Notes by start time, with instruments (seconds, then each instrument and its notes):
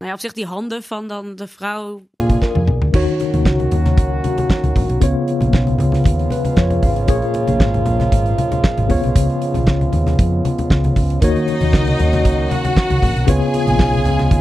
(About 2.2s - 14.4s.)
Already playing: fingered electric bass A#2, french horn section D3 F3 A#3 F4, tine electric piano A#3 F4 G#4 D5 F5, string section G#4 G#5
2.30 kick, closed hi-hat, high conga
2.42 tine electric piano A#4, kick, snare, muted conga
2.55 fingered electric bass F2, high tom, high conga
2.68 fingered electric bass B1, mid tom, low conga
2.82 fingered electric bass D2, floor tom
2.93 fingered electric bass D#2, tine electric piano D#3 D#4 F#4 C#5, french horn section D#3 F#3 A#3 C#4 F#4, kick, crash, muted conga
3.08 closed hi-hat
3.20 closed hi-hat, muted conga
3.34 fingered electric bass D#2, closed hi-hat, high conga
3.45 fingered electric bass C#2, kick, snare
3.60 closed hi-hat, high conga
3.71 fingered electric bass D#2, closed hi-hat, muted conga, low conga
3.85 snare, closed hi-hat, high conga
3.98 fingered electric bass C#2, kick, closed hi-hat, muted conga
4.24 closed hi-hat, high conga
4.38 closed hi-hat, high conga
4.50 kick, snare
4.64 fingered electric bass C#2, closed hi-hat, high conga
4.76 fingered electric bass A#1, kick, open hi-hat, muted conga, low conga
4.89 fingered electric bass B1, closed hi-hat
5.00 fingered electric bass C#2, tine electric piano C#3 B3 F4 C#5, french horn section C#3 F3 G#3 B3 F4, kick, closed hi-hat
5.28 closed hi-hat
5.41 fingered electric bass A#1, closed hi-hat, high conga
5.53 fingered electric bass B1, kick, snare, muted conga
5.67 closed hi-hat, high conga
5.78 fingered electric bass C#2, closed hi-hat, low conga
5.92 snare, closed hi-hat, high conga
6.04 fingered electric bass D#2, kick, closed hi-hat, muted conga
6.19 closed hi-hat
6.30 tine electric piano B4, closed hi-hat, high conga
6.45 closed hi-hat, high conga
6.56 fingered electric bass F2, tine electric piano C#5, kick, snare, muted conga
6.70 closed hi-hat, high conga
6.83 fingered electric bass G#1, tine electric piano F5, kick, open hi-hat, muted conga, low conga
6.96 closed hi-hat
7.07 fingered electric bass A#1, tine electric piano A#2 A#3 G#4 C#5, french horn section A#3, kick, closed hi-hat
7.22 closed hi-hat
7.34 closed hi-hat, muted conga
7.48 fingered electric bass A#1, closed hi-hat, high conga
7.60 fingered electric bass G#1, kick, snare
7.74 closed hi-hat, high conga
7.86 fingered electric bass A#1, closed hi-hat, low conga
8.00 snare, closed hi-hat, high conga
8.12 fingered electric bass G#1, kick, closed hi-hat
8.26 closed hi-hat
8.38 closed hi-hat, muted conga, high conga
8.52 closed hi-hat, high conga
8.64 kick, snare, muted conga
8.78 fingered electric bass G#1, closed hi-hat, high conga
8.88 fingered electric bass C#2, tine electric piano C#3 B3 F4 C#5, french horn section C#3 B3, kick, open hi-hat, muted conga, low conga
9.04 fingered electric bass B1, closed hi-hat
9.16 fingered electric bass C#2, kick, closed hi-hat
9.30 closed hi-hat
9.42 closed hi-hat
9.54 fingered electric bass B1, closed hi-hat, high conga
9.67 fingered electric bass C#2, kick, snare, muted conga
9.81 closed hi-hat, high conga
9.93 fingered electric bass D#2, closed hi-hat, low conga
10.07 snare, closed hi-hat, high conga
10.19 fingered electric bass F2, kick, closed hi-hat
10.45 closed hi-hat, high conga
10.58 closed hi-hat, high conga
10.70 fingered electric bass C#2, kick, snare, muted conga
10.84 closed hi-hat, high conga
10.96 fingered electric bass C#2, kick, open hi-hat, muted conga, low conga
11.10 closed hi-hat
11.21 fingered electric bass D#2, tine electric piano D#3 A#3 F#4 C#5, french horn section D#3 F#3 A#3 C#4 F#4, string section D#4 D#5, kick, closed hi-hat
11.36 closed hi-hat
11.48 closed hi-hat, muted conga
11.61 fingered electric bass D#2, closed hi-hat, high conga
11.73 fingered electric bass C#2, kick, snare
11.88 closed hi-hat, high conga
11.99 fingered electric bass D#2, closed hi-hat, low conga
12.13 snare, closed hi-hat, high conga
12.25 fingered electric bass C#2, kick, closed hi-hat, muted conga
12.51 string section F#4 F#5, closed hi-hat, muted conga, high conga
12.65 closed hi-hat, high conga
12.76 kick, snare
12.90 fingered electric bass C#2, closed hi-hat, high conga
13.02 fingered electric bass A#1, kick, open hi-hat, low conga
13.16 fingered electric bass B1, closed hi-hat
13.27 fingered electric bass C#2, tine electric piano C#3 B3 F4 C#5, french horn section C#3 F3 G#3 B3 F4, string section G#4 G#5, kick, closed hi-hat, muted conga
13.42 closed hi-hat
13.54 closed hi-hat, muted conga
13.67 fingered electric bass A#1, closed hi-hat, high conga
13.79 fingered electric bass B1, kick, snare
13.93 closed hi-hat, high conga
14.05 fingered electric bass C#2, closed hi-hat, muted conga, low conga
14.19 snare, closed hi-hat, high conga
14.31 fingered electric bass D#2, kick, closed hi-hat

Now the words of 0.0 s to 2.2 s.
Nou ja, op zich die handen van dan de vrouw.